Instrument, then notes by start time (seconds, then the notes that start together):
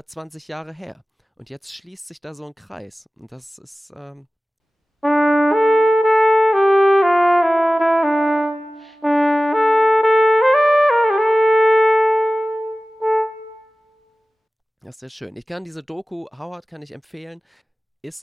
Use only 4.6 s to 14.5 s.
flugelhorn
5.04 D4
5.53 A4
6.03 A4
6.53 G4
7.03 F4
7.42 E4
7.80 E4
8.03 D4
9.04 D4
9.53 A4
10.03 A4
10.42 C5
10.54 D5
10.90 A#4
11.04 A4
11.10 G4
11.18 A4
13.00 A4